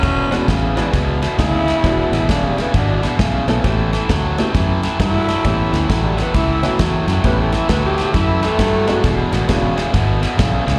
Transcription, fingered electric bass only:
X:1
M:4/4
L:1/8
Q:"Swing" 1/4=133
K:A
V:1 name="Fingered electric bass" clef=bass
E,,,2 A,,,2 C,,2 D,,2 | E,,, A,,, E,,,2 G,,,2 B,,, B,,, | A,,,2 D,,2 F,,2 =G,,2 | A,,, D,, A,,,2 C,,2 E,, F,, |
A,,,2 D,,2 F,,2 =G,,2 | E,,, A,,, E,,,2 G,,,2 B,,, C,, |]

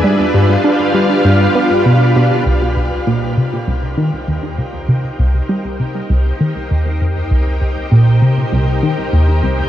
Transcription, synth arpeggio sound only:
X:1
M:4/4
L:1/8
Q:1/4=99
K:Gmix
V:1 name="Synth arpeggio sound" clef=bass
G, G,, D G, G,, B, B,, B,, | [K:Cm] C,, C,, B,, C, C,, E, E,, C,, | C, C,, G, C, C,, E, E,, F,, | C,, C,, B,, C, C,, E, E,, C,, |]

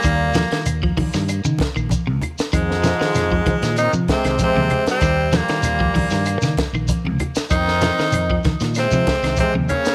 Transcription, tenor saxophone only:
X:1
M:4/4
L:1/16
Q:1/4=96
K:Fm
V:1 name="Tenor saxophone"
B,4 z12 | A,8 E2 C2 C3 C- | C2 B,8 z6 | E6 z2 C4 C2 D2 |]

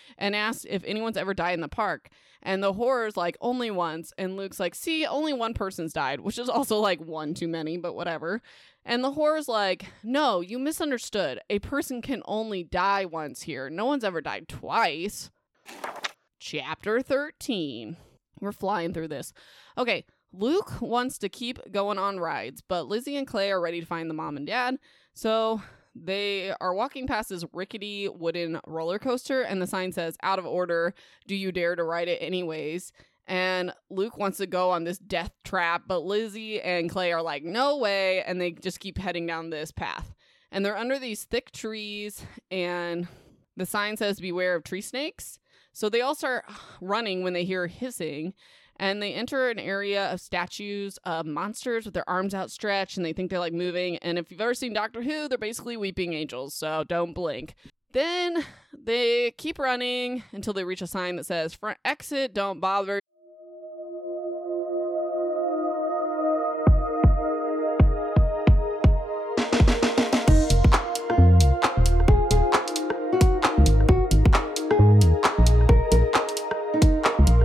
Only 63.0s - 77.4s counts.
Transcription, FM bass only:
X:1
M:4/4
L:1/16
Q:"Swing 16ths" 1/4=133
K:Fm
V:1 name="FM bass" clef=bass
z16 | z16 | z16 | z16 |
F,,, z F,,, z4 z F,,2 C,, z2 E,,,3 | E,,, z E,,, z8 z2 D,, A,,,2 | A,,, z A,,, z4 z A,,2 E,, z2 B,,,3 | B,,, z B,,, z8 z2 D,, B,,, F,,, |]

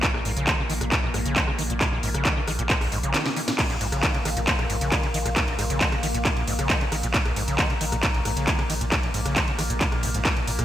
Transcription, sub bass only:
X:1
M:4/4
L:1/16
Q:1/4=135
K:Bbm
V:1 name="Sub bass" clef=bass
z2 B,,, B,,, z2 B,,, B,,, z2 B,,, B,,, z2 B,,, B,,, | z2 B,,, B,,, z2 B,,, B,,, z2 B,,, B,,, z4 | z2 B,,, B,,, z2 B,,, B,,, z2 B,,, B,,, z2 B,,, B,,, | z2 B,,, B,,, z2 B,,, B,,, z2 B,,, B,,, z2 B,,, B,,, |
z2 B,,, B,,, z2 B,,, B,,, z2 B,,, B,,, z2 B,,, B,,, | z2 B,,, B,,, z2 B,,, B,,, z2 B,,, B,,, z2 B,,, B,,, |]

